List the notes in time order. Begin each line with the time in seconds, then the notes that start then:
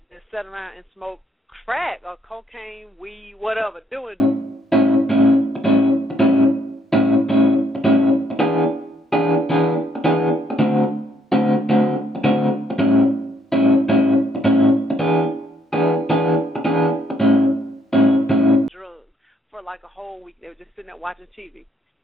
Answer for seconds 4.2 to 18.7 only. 4.72 A2 G3 C#4 E4
5.09 A2 G3 C#4 E4
5.55 muted clean electric guitar stroke
5.64 A2 G3 C#4 E4
6.10 muted clean electric guitar stroke
6.19 A2 G3 C#4 E4
6.93 A2 G3 C#4 E4
7.29 A2 G3 C#4 E4
7.75 muted clean electric guitar stroke
7.84 A2 G3 C#4 E4
8.30 muted clean electric guitar stroke
8.39 E3 B3 D4 G#4
9.13 E3 B3 D4 G#4
9.50 E3 B3 D4 G#4
9.95 muted clean electric guitar stroke
10.04 E3 B3 D4 G#4
10.50 muted clean electric guitar stroke
10.59 D3 A3 C4 F#4
11.32 D3 A3 C4 F#4
11.69 D3 A3 C4 F#4
12.15 muted clean electric guitar stroke
12.24 D3 A3 C4 F#4
12.70 muted clean electric guitar stroke
12.79 A2 G3 C#4 E4
13.52 A2 G3 C#4 E4
13.89 A2 G3 C#4 E4
14.35 muted clean electric guitar stroke
14.44 A2 G3 C#4 E4
14.90 muted clean electric guitar stroke
14.99 E3 B3 D4 G#4
15.73 E3 B3 D4 G#4
16.10 E3 B3 D4 G#4
16.56 muted clean electric guitar stroke
16.65 E3 B3 D4 G#4
17.10 muted clean electric guitar stroke
17.20 A2 G3 C#4 E4
17.93 A2 G3 C#4 E4
18.29 A2 G3 C#4 E4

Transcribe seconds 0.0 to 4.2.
just sat around and smoked crack or cocaine, weed, whatever, doing